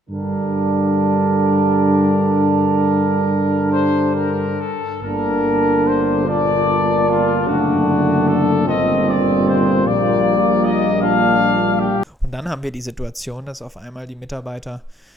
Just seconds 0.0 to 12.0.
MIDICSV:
0, 0, Header, 1, 6, 480
1, 0, Start_track
1, 0, Key_signature, -2, "minor"
1, 0, Tempo, 802139
1, 57, Time_signature, 6, 3, 24, 8
1, 1976, Tempo, 859599
1, 2936, Tempo, 817439
1, 4376, Tempo, 786370
1, 7160, End_track
2, 0, Start_track
2, 0, Title_t, "Trumpet section"
2, 0, Program_c, 0, 61
2, 59, Note_on_c, 0, 70, 36
2, 2189, Note_off_c, 0, 70, 0
2, 2202, Note_on_c, 0, 72, 64
2, 2429, Note_off_c, 0, 72, 0
2, 2449, Note_on_c, 0, 70, 50
2, 2697, Note_off_c, 0, 70, 0
2, 2705, Note_on_c, 0, 69, 49
2, 2941, Note_off_c, 0, 69, 0
2, 2942, Note_on_c, 0, 70, 47
2, 3414, Note_off_c, 0, 70, 0
2, 3430, Note_on_c, 0, 72, 46
2, 3664, Note_off_c, 0, 72, 0
2, 3681, Note_on_c, 0, 74, 58
2, 4141, Note_off_c, 0, 74, 0
2, 4146, Note_on_c, 0, 65, 47
2, 4378, Note_on_c, 0, 66, 42
2, 4381, Note_off_c, 0, 65, 0
2, 4863, Note_off_c, 0, 66, 0
2, 4868, Note_on_c, 0, 69, 52
2, 5107, Note_off_c, 0, 69, 0
2, 5114, Note_on_c, 0, 75, 58
2, 5347, Note_off_c, 0, 75, 0
2, 5357, Note_on_c, 0, 74, 48
2, 5595, Note_off_c, 0, 74, 0
2, 5601, Note_on_c, 0, 72, 49
2, 5834, Note_on_c, 0, 74, 61
2, 5838, Note_off_c, 0, 72, 0
2, 6309, Note_off_c, 0, 74, 0
2, 6310, Note_on_c, 0, 75, 52
2, 6536, Note_on_c, 0, 77, 65
2, 6546, Note_off_c, 0, 75, 0
2, 7005, Note_off_c, 0, 77, 0
2, 7014, Note_on_c, 0, 67, 52
2, 7160, Note_off_c, 0, 67, 0
2, 7160, End_track
3, 0, Start_track
3, 0, Title_t, "Flugelhorn"
3, 0, Program_c, 1, 56
3, 61, Note_on_c, 1, 62, 36
3, 2730, Note_off_c, 1, 62, 0
3, 2939, Note_on_c, 1, 62, 41
3, 3638, Note_off_c, 1, 62, 0
3, 3664, Note_on_c, 1, 62, 40
3, 4365, Note_off_c, 1, 62, 0
3, 4382, Note_on_c, 1, 62, 35
3, 5107, Note_on_c, 1, 60, 39
3, 5116, Note_off_c, 1, 62, 0
3, 5834, Note_off_c, 1, 60, 0
3, 5840, Note_on_c, 1, 58, 41
3, 6547, Note_on_c, 1, 62, 44
3, 6556, Note_off_c, 1, 58, 0
3, 7095, Note_off_c, 1, 62, 0
3, 7160, End_track
4, 0, Start_track
4, 0, Title_t, "Trombone section"
4, 0, Program_c, 2, 61
4, 57, Note_on_c, 2, 55, 31
4, 2728, Note_off_c, 2, 55, 0
4, 2937, Note_on_c, 2, 58, 37
4, 3637, Note_off_c, 2, 58, 0
4, 3656, Note_on_c, 2, 58, 36
4, 4361, Note_off_c, 2, 58, 0
4, 4374, Note_on_c, 2, 57, 37
4, 5103, Note_off_c, 2, 57, 0
4, 5107, Note_on_c, 2, 55, 38
4, 7160, Note_off_c, 2, 55, 0
4, 7160, End_track
5, 0, Start_track
5, 0, Title_t, "Euphonium"
5, 0, Program_c, 3, 58
5, 58, Note_on_c, 3, 50, 37
5, 2728, Note_off_c, 3, 50, 0
5, 2931, Note_on_c, 3, 50, 39
5, 3659, Note_on_c, 3, 46, 36
5, 3667, Note_off_c, 3, 50, 0
5, 4376, Note_on_c, 3, 50, 41
5, 4385, Note_off_c, 3, 46, 0
5, 5106, Note_on_c, 3, 46, 37
5, 5115, Note_off_c, 3, 50, 0
5, 7094, Note_off_c, 3, 46, 0
5, 7160, End_track
6, 0, Start_track
6, 0, Title_t, "Tuba"
6, 0, Program_c, 4, 58
6, 57, Note_on_c, 4, 43, 30
6, 2728, Note_off_c, 4, 43, 0
6, 2937, Note_on_c, 4, 31, 36
6, 4354, Note_off_c, 4, 31, 0
6, 4379, Note_on_c, 4, 30, 40
6, 5091, Note_off_c, 4, 30, 0
6, 5103, Note_on_c, 4, 31, 40
6, 5817, Note_off_c, 4, 31, 0
6, 5833, Note_on_c, 4, 34, 43
6, 7070, Note_off_c, 4, 34, 0
6, 7160, End_track
0, 0, End_of_file